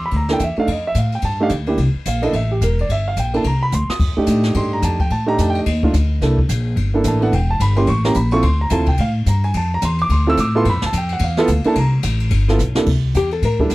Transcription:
Already playing: E2
0.06 B5
0.11 D2, kick, ride
0.16 A#5
0.29 A#3 D4 E4 A4, snare
0.33 G5
0.39 E2, kick, hi-hat pedal, ride
0.44 E5
0.56 A3 D4 D#4 A4 F5, muted upright bass stroke, ride
0.67 F2, kick, ride
0.72 D#5
0.87 E5
0.94 A2 F5, kick, hi-hat pedal, ride
1.12 G5, ride
1.22 G2 A5, kick, ride
1.40 A3 D4 D#4 G4 F5
1.49 D2, kick, hi-hat pedal, ride
1.66 A#3 D4 E4 G4, ride
1.78 C2, kick, ride
1.94 muted upright bass stroke
2.05 A#1 F5, kick, hi-hat pedal, ride
2.22 A#3 D4 E4 A4 D#5, ride
2.33 A1 E5, kick, ride
2.52 G4
2.61 E1 A#4, kick, hi-hat pedal, ride
2.79 D5, ride
2.89 G1 E5, kick, ride
3.08 F5
3.17 A#1 G5, kick, hi-hat pedal, ride
3.34 A#3 D4 E4 A4 A5, ride
3.44 C2 A#5, kick, ride
3.63 B5
3.72 D2 C6, hi-hat pedal
3.89 D#6, muted upright bass stroke, snare
4.00 F2, kick, crash
4.17 A3 D4 D#4 G4, muted upright bass stroke
4.26 A2, kick, hi-hat pedal, ride
4.43 snare, ride
4.54 G2 A3 D4 D#4 G4 C6, kick, ride
4.73 A#5
4.82 F2 A5, kick, hi-hat pedal, ride
4.99 G5, kick, ride
5.10 A2 A5, ride
5.26 A3 D4 D#4 G4 A#5
5.38 F2 A5, kick, hi-hat pedal, ride
5.50 G5
5.55 ride
5.59 D#5
5.66 D#2, kick, ride
5.83 A3 D4 D#4 F4, kick
5.94 D2, hi-hat pedal, ride
6.21 C2 A#3 D4 E4 A4, kick, snare, ride
6.38 kick
6.49 A#1, kick, hi-hat pedal, ride
6.76 G1, kick, ride
6.94 A#3 D4 E4 A4
7.04 A1, kick, hi-hat pedal, ride
7.08 A5
7.21 B3 D4 E4 A4 F#5, ride
7.32 E1 G5, kick, ride
7.50 A5
7.60 G1 B5, kick, hi-hat pedal, ride
7.76 A#3 C#4 E4 G4 C6, ride
7.87 A1 C#6, kick, ride
8.04 A#3 C#4 E4 G4 A#5, snare
8.14 A#1 B5, kick, hi-hat pedal, ride
8.31 C4 E4 F4 A4 C#6, ride
8.42 D2 C6, kick, ride
8.61 A#5
8.70 F2 C4 E4 F4 A4 A5, kick, hi-hat pedal, ride
8.79 D2
8.86 C2 G5, kick, ride
8.98 A2 F5, kick, ride
9.26 G2 A#5, kick, hi-hat pedal, ride
9.43 G#5, ride
9.54 F2 A5, kick, ride
9.74 A#5
9.81 E2 C6, kick, hi-hat pedal, ride
9.98 D6, ride
10.09 D2 C6, kick, ride
10.27 C4 E4 F4 A4 E6
10.37 A2 D6, kick, hi-hat pedal, ride
10.55 B3 E4 F4 A4 C6
10.65 G2, kick, ride
10.70 F2 B5
10.82 D2, snare
10.86 A5
10.93 F2, kick, hi-hat pedal, ride
10.97 G5
11.09 F#5, ride
11.19 E2, kick, ride
11.24 F5
11.37 B3 E4 F4 A4, snare
11.47 D2, kick, hi-hat pedal, ride
11.64 A#3 D4 E4 A4 A5, muted upright bass stroke, ride
11.75 C2 A#5, kick, ride
12.03 A1, kick, hi-hat pedal, ride
12.20 ride
12.31 G1, kick, ride
12.48 B3 E4 F4 A4, snare
12.59 B1, hi-hat pedal
12.75 C3 A#3 D4 E4 A4, snare
12.86 C2, kick, crash
13.14 E2 G4, kick, hi-hat pedal, ride
13.31 A4, ride
13.42 A2 A#4, kick, ride
13.59 G3 A#3 D4 E4 A4, kick
13.70 G2, hi-hat pedal, ride

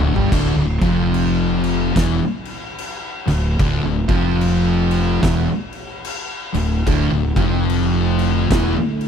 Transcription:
Already playing: D3 A3 D4
0.00 D1 D2 D3
0.15 G1 G2 G3, floor tom
0.32 D1 D2 D3, kick, crash
0.56 D1 D2
0.81 F1 F2 F3, kick, crash
1.14 crash
1.64 crash
1.96 E1 E2 E3, kick, snare, crash
2.45 crash
2.78 crash
3.27 D1 D2, snare, crash
3.59 D1 D2 D3, kick, crash
3.84 D1 D2
4.09 F1 F2 F3, kick, crash
4.41 crash
4.91 crash
5.22 E1 E2 E3, kick, snare, crash
5.73 crash
6.05 crash
6.54 D1 D2, crash
6.87 D1 D2 D3 A3 E4, kick, crash
7.12 D1 D2
7.36 F1 F2 F3, kick, crash
7.70 crash
8.19 crash
8.50 E1 E2 E3, kick, snare, crash
9.01 crash

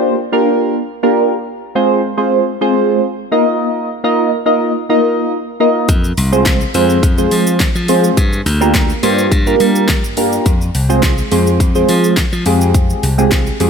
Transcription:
Already playing: A#3 D4 F4 G4 C5
0.32 A#3 D4 F4 G4 A#4
1.03 A#3 D4 F4 G4 A#4
1.75 G#3 C4 F4 G#4 C5
2.17 G#3 C4 F4 G#4 C5
2.61 G#3 C4 F4 G#4 C5
3.32 A#3 D#4 F4 A#4 D#5
4.04 A#3 D#4 F4 A#4 D#5
4.46 A#3 D#4 F4 A#4 D#5
4.89 A#3 D#4 F4 A#4 D#5
5.60 A#3 D#4 F4 A#4 D#5
5.89 F2, kick, closed hi-hat, shaker
6.04 shaker
6.17 C2, open hi-hat, shaker
6.32 G#3 C4 F4 G#4 C5, shaker
6.46 kick, snare, clap, closed hi-hat, shaker
6.61 shaker
6.74 F2 G#3 C4 F4 G#4 C5, open hi-hat, shaker
6.90 shaker
7.03 F2, kick, closed hi-hat, shaker
7.18 G#3 C4 F4 G#4 C5, shaker
7.31 F3, open hi-hat, shaker
7.47 shaker
7.60 kick, snare, clap, closed hi-hat, shaker
7.75 F3, shaker
7.88 G#3 C4 F4 G#4 C5, open hi-hat, shaker
8.04 shaker
8.17 G2, kick, closed hi-hat, shaker
8.33 shaker
8.46 D2, open hi-hat, shaker
8.61 A#3 D4 F4 G4 A#4, shaker
8.74 kick, snare, clap, closed hi-hat, shaker
8.90 shaker
9.03 G2 A#3 D4 F4 G4 C5, open hi-hat, shaker
9.18 shaker
9.32 G2, kick, closed hi-hat, shaker
9.47 A#3 D4 F4 G4 A#4, shaker
9.60 G3, open hi-hat, shaker
9.75 shaker
9.89 kick, snare, clap, closed hi-hat, shaker
10.04 G2, shaker
10.17 A#3 D4 F4 G4 A#4, open hi-hat, shaker
10.32 shaker
10.46 F2, kick, closed hi-hat, shaker
10.61 shaker
10.75 C2, open hi-hat, shaker
10.89 G#3 C4 F4 G#4 C5, shaker
11.03 kick, snare, clap, closed hi-hat, shaker
11.18 shaker
11.31 F2 G#3 C4 F4 G#4 C5, open hi-hat, shaker
11.47 shaker
11.60 F2, kick, closed hi-hat, shaker
11.75 G#3 C4 F4 G#4 C5, shaker
11.89 F3, open hi-hat, shaker
12.04 shaker
12.17 kick, snare, clap, closed hi-hat, shaker
12.33 F3, shaker
12.46 F2 G#3 C4 F4 G4 G#4, open hi-hat, shaker
12.61 shaker
12.74 kick, closed hi-hat, shaker
12.90 shaker
13.03 C2, open hi-hat, shaker
13.18 G#3 C4 F4 G4 G#4, shaker
13.32 kick, snare, clap, closed hi-hat, shaker
13.47 shaker
13.60 F2 G#3 C4 F4 G4 G#4, open hi-hat, shaker

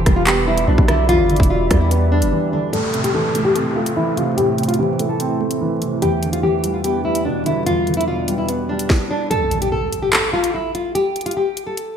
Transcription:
Already playing: E2 D3 E3 G4 D5 E5 B5
0.06 E1 G3, kick, cross-stick, closed hi-hat
0.16 F4
0.27 B3 G4, clap, closed hi-hat
0.47 G3 E4
0.57 closed hi-hat
0.67 B1 B2 D4
0.78 B1, kick
0.88 D3 E4, cross-stick, closed hi-hat
1.09 E2 F4, closed hi-hat
1.19 G1
1.30 D3, closed hi-hat
1.36 E1 E4, kick, closed hi-hat
1.43 closed hi-hat
1.50 B2 F4
1.71 E2 G3, kick, cross-stick, closed hi-hat
1.81 E4
1.91 B3, closed hi-hat
2.12 G3 D4
2.22 G1, closed hi-hat
2.33 E3
2.53 D3 D4
2.73 A2 A3 E4 A4 C5 E5, closed hi-hat, downlifter
2.93 C3, closed hi-hat
3.04 G4, closed hi-hat
3.14 E3 A4
3.35 A3, closed hi-hat
3.45 G4
3.55 C4 A4, closed hi-hat
3.76 A3 F4
3.86 closed hi-hat
3.97 E3 E4
4.17 C3 F4, closed hi-hat
4.37 A2 G4, closed hi-hat
4.58 C3, closed hi-hat
4.63 closed hi-hat
4.68 F4, closed hi-hat
4.74 closed hi-hat
4.79 E3 G4
4.99 A3, closed hi-hat
5.09 A4
5.20 C4, closed hi-hat
5.40 A3
5.51 closed hi-hat
5.61 E3
5.81 C3, closed hi-hat
6.02 E2 G3 D4 G4 B4, closed hi-hat
6.23 D3, closed hi-hat
6.33 F4, closed hi-hat
6.43 E3 G4
6.64 G3, closed hi-hat
6.74 F4
6.84 B3 G4, closed hi-hat
7.05 G3 E4
7.15 closed hi-hat
7.25 B2 D4
7.46 D3 E4, closed hi-hat
7.66 E2 F4, closed hi-hat
7.87 D3, closed hi-hat
7.94 E4, closed hi-hat
8.01 closed hi-hat
8.08 B2 F4
8.28 G3, closed hi-hat
8.38 E4
8.49 B3, closed hi-hat
8.69 G3 D4
8.79 closed hi-hat
8.90 kick, snare
9.10 D4
9.30 A4, closed hi-hat, impact
9.51 closed hi-hat
9.62 G4, closed hi-hat
9.72 A4
9.93 closed hi-hat
10.02 G4
10.13 A4, clap, closed hi-hat
10.33 F4
10.44 closed hi-hat
10.54 E4
10.75 F4, closed hi-hat
10.95 G4, closed hi-hat
11.16 closed hi-hat
11.21 closed hi-hat
11.26 F4, closed hi-hat
11.31 closed hi-hat
11.37 G4
11.57 closed hi-hat
11.67 A4
11.77 closed hi-hat

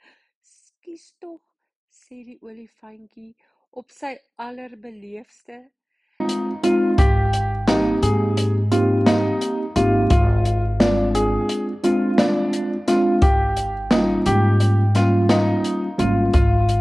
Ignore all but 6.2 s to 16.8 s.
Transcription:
Already playing: G#3 C4 D#4 F4
6.29 closed hi-hat
6.63 G#3 C4 D#4 F4, closed hi-hat
6.98 G#1 G4, kick, closed hi-hat
7.33 closed hi-hat
7.68 A#3 C4 D#4 G4, snare, closed hi-hat
8.02 G#2 G#4, closed hi-hat
8.37 closed hi-hat
8.72 A#3 C4 D#4 F4 G4, closed hi-hat
9.06 D#4, snare, closed hi-hat
9.41 closed hi-hat
9.76 G#1 A#3 C4 D#4 F4 G4, closed hi-hat
10.10 G#1 F4, kick, closed hi-hat
10.45 closed hi-hat
10.80 G#3 C4 D4 F4, snare, closed hi-hat
11.15 G#4, closed hi-hat
11.49 closed hi-hat
11.84 G#3 C4 D4 F4, closed hi-hat
12.18 D4, snare, closed hi-hat
12.53 closed hi-hat
12.88 G#3 C4 D4 F4, snare, closed hi-hat
13.22 G#1 G4, kick, closed hi-hat
13.57 closed hi-hat
13.91 G3 A#3 C#4 D#4 F4, snare, closed hi-hat
14.26 G#2 G4, closed hi-hat
14.60 closed hi-hat
14.95 G3 A#3 C#4 F4, snare, closed hi-hat
15.29 D#4, snare, closed hi-hat
15.64 closed hi-hat
15.98 G#1 G3 A#3 C#4 F4, closed hi-hat
16.33 G#1 F4, kick, closed hi-hat
16.69 closed hi-hat

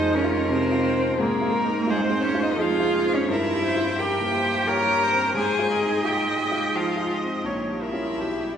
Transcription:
Already playing: F2 D#4 F4 C5 D#5
0.01 G#3
0.14 C#4 A#4 C#5
0.24 F4
0.49 C3 C4 C5
0.72 F4
0.96 C4
1.18 G#2 A#3 G#4 A#4
1.41 F4
1.52 A#4
1.64 D#4
1.87 G#3 F4 G#4 C5
2.05 C4 C5
2.09 G#3
2.23 C#4 C#5
2.34 F4
2.42 D#4 D#5
2.57 F3 F4 G#4
2.61 F5
2.80 F4
3.06 C4
3.14 C#4 C#5
3.29 G2 E4 A#4
3.33 E5
3.53 G4
3.64 C5
3.77 F4
3.99 G4 A#4 G5
4.20 A#3
4.33 C5
4.45 G4
4.67 G3 A#4 C#5 A#5
4.89 G4
5.03 C5
5.12 C4
5.34 G#2 G#4 C5 G#5
5.59 F4
5.73 D#5
5.82 D#4
6.05 F4 G4 G5
6.28 G#3
6.51 F4
6.75 F3 F4 F5
6.96 F4
7.22 C4
7.44 A#1 C#5
7.68 G3
7.81 E4 A#4 E5
7.92 C#4 F4
8.18 B1 G4
8.41 G3
8.53 D5

